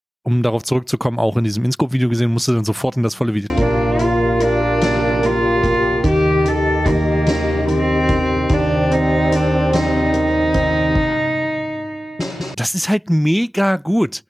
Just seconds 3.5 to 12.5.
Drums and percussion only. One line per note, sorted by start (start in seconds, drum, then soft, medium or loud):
3.57 kick medium
3.57 closed hi-hat medium
3.99 closed hi-hat soft
4.40 closed hi-hat medium
4.81 snare loud
4.81 closed hi-hat medium
5.23 closed hi-hat soft
5.64 kick medium
5.64 closed hi-hat medium
6.04 kick medium
6.04 closed hi-hat medium
6.46 closed hi-hat soft
6.86 kick medium
6.86 closed hi-hat medium
7.26 snare loud
7.26 closed hi-hat medium
7.68 closed hi-hat soft
8.09 kick medium
8.09 closed hi-hat medium
8.49 kick medium
8.49 closed hi-hat medium
8.91 closed hi-hat soft
9.32 closed hi-hat medium
9.73 snare loud
9.73 closed hi-hat medium
10.14 closed hi-hat soft
10.54 kick medium
10.54 closed hi-hat medium
10.95 kick medium
10.95 crash medium
12.19 snare medium
12.39 snare soft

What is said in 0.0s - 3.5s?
um darauf zurückzukommen, auch in diesem Inscope-Video gesehen, musste dann sofort in das volle Video.